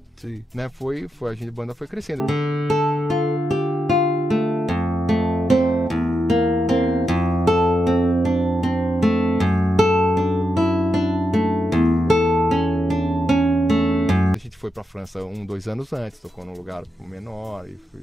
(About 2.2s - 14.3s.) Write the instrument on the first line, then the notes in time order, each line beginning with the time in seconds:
nylon-string guitar
2.28 D3
2.70 A4
3.10 F4
3.51 G4
3.89 F4
4.30 A3
4.69 F2
5.09 A3
5.50 A3 C4
5.90 E2
6.30 A#3
6.69 A#3 C4
7.08 F2
7.47 A4
7.87 C4
8.25 D4
8.63 C4
9.03 A3
9.40 F#2
9.79 A4
10.17 D4
10.57 E4
10.94 D4
11.33 A3
11.72 E2
12.10 A4
12.51 C#4
12.90 D4
13.29 C#4
13.70 A3
14.09 F#2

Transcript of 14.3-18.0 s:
A gente foi pra França um, dois anos antes, tocou num lugar menor e foi,